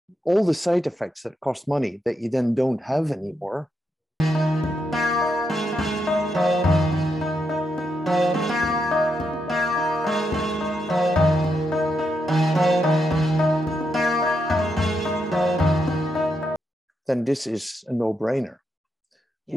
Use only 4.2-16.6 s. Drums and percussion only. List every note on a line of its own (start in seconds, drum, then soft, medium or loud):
4.35 tabla na medium
4.64 tabla ke medium
4.78 tabla te medium
4.92 tabla tin medium
5.21 tabla na medium
5.50 tabla te medium
5.65 tabla te medium
5.78 tabla ke medium
5.93 tabla te medium
6.07 tabla na medium
6.37 tabla na medium
6.64 tabla na loud
6.64 tabla ge medium
6.92 tabla te medium
7.21 tabla na medium
7.49 tabla na medium
7.78 tabla te medium
8.07 tabla te medium
8.35 tabla te medium
8.49 tabla te medium
8.63 tabla ke medium
8.78 tabla te medium
8.91 tabla na medium
9.20 tabla ke medium
9.33 tabla te medium
9.48 tabla tin medium
9.76 tabla na medium
10.04 tabla na medium
10.32 tabla ke medium
10.61 tabla na medium
10.89 tabla na medium
11.16 tabla na loud
11.16 tabla ge loud
11.44 tabla te medium
11.72 tabla na medium
12.00 tabla na medium
12.28 tabla te medium
12.56 tabla te medium
12.84 tabla na medium
13.12 tabla ke medium
13.39 tabla na medium
13.67 tabla ke medium
13.81 tabla te medium
13.95 tabla tin medium
14.22 tabla na medium
14.50 tabla na medium
14.50 tabla ge medium
14.78 tabla ge medium
15.05 tabla na medium
15.33 tabla na medium
15.60 tabla na loud
15.60 tabla ge medium
15.88 tabla te medium
16.15 tabla na medium
16.43 tabla na medium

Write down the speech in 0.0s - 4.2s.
all the side effects that cost money that you then don't have anymore